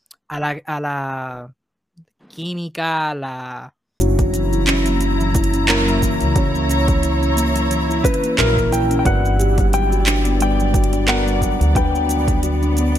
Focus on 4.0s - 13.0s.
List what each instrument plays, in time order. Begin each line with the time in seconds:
Already playing: upright bass F#1, string section F#3, felt piano A#3 C#4 E4 F#4 C#5
4.00 steel tongue drum F#4, closed hi-hat, shaker
4.19 steel tongue drum F#3, string section A#5, kick, closed hi-hat, shaker
4.27 string section E4
4.34 steel tongue drum E3, closed hi-hat, shaker
4.53 steel tongue drum E4, shaker
4.67 steel tongue drum C#4, clap, closed hi-hat, shaker
4.86 steel tongue drum A#3, closed hi-hat, shaker
5.01 steel tongue drum F#3, closed hi-hat, shaker
5.20 steel tongue drum E3, shaker
5.34 steel tongue drum E4, kick, closed hi-hat, shaker
5.44 closed hi-hat
5.54 steel tongue drum C#4, string section C#5, closed hi-hat, shaker
5.67 felt piano A#3 C#4 E4 F#4 A#4, steel tongue drum A#3, clap, closed hi-hat, shaker
5.87 steel tongue drum F#3, shaker
6.02 steel tongue drum E3, kick, closed hi-hat, shaker
6.20 upright bass C#2, steel tongue drum E4, closed hi-hat, shaker
6.34 felt piano A#3 C#4 E4 F#4 C#5, steel tongue drum C#4, kick, closed hi-hat, shaker
6.54 steel tongue drum A#3, shaker
6.69 steel tongue drum C#4, closed hi-hat, shaker
6.88 steel tongue drum E3, kick, closed hi-hat, shaker
7.03 steel tongue drum E4, closed hi-hat, shaker
7.22 steel tongue drum C#4, shaker
7.37 steel tongue drum A#3, closed hi-hat, shaker
7.56 steel tongue drum F#3, closed hi-hat, shaker
7.71 steel tongue drum E3, closed hi-hat, shaker
7.89 steel tongue drum E4, shaker
8.04 steel tongue drum C#4, electric slide guitar B4, kick, closed hi-hat, shaker
8.14 closed hi-hat
8.23 steel tongue drum A#3, closed hi-hat, shaker
8.37 upright bass A#1, steel tongue drum F#3, felt piano A#3 C#4 E4 F#4 A#4, electric slide guitar A#4, clap, closed hi-hat, shaker
8.57 steel tongue drum E3, kick, shaker
8.72 steel tongue drum E4, electric slide guitar G5, closed hi-hat, shaker
8.91 steel tongue drum C#4, closed hi-hat, shaker
8.99 electric slide guitar G5
9.05 upright bass G1, felt piano B3 D4 B4 D5, steel tongue drum F#4, electric slide guitar F#5, kick, closed hi-hat, shaker
9.24 steel tongue drum D4, shaker
9.39 steel tongue drum G4, closed hi-hat, shaker
9.48 string section D5
9.58 steel tongue drum G3, kick, closed hi-hat, shaker
9.69 string section B3
9.73 steel tongue drum F#3, electric slide guitar G5, closed hi-hat, shaker
9.92 steel tongue drum F#4, shaker
10.06 steel tongue drum D4, clap, closed hi-hat, shaker
10.25 steel tongue drum B3, closed hi-hat, shaker
10.40 steel tongue drum G3, electric slide guitar G5, closed hi-hat, shaker
10.60 steel tongue drum F#3, shaker
10.74 steel tongue drum F#4, kick, closed hi-hat, shaker
10.84 closed hi-hat
10.93 steel tongue drum D4, closed hi-hat, shaker
11.07 felt piano B3 D4 F#4 A#4, steel tongue drum B3, electric slide guitar F#5, clap, closed hi-hat, shaker
11.27 steel tongue drum G3, shaker
11.42 steel tongue drum F#3, kick, closed hi-hat, shaker
11.60 upright bass D2, steel tongue drum F#4, closed hi-hat, shaker
11.74 felt piano F#3 B3 D4 B4, steel tongue drum D4, electric slide guitar G5, kick, closed hi-hat, shaker
11.95 steel tongue drum B3, shaker
12.09 steel tongue drum D4, closed hi-hat, shaker
12.28 steel tongue drum F#3, kick, closed hi-hat, shaker
12.43 steel tongue drum F#4, closed hi-hat, shaker
12.62 steel tongue drum D4, shaker
12.77 steel tongue drum B3, closed hi-hat, shaker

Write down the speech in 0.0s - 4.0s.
a, la, a la química, la,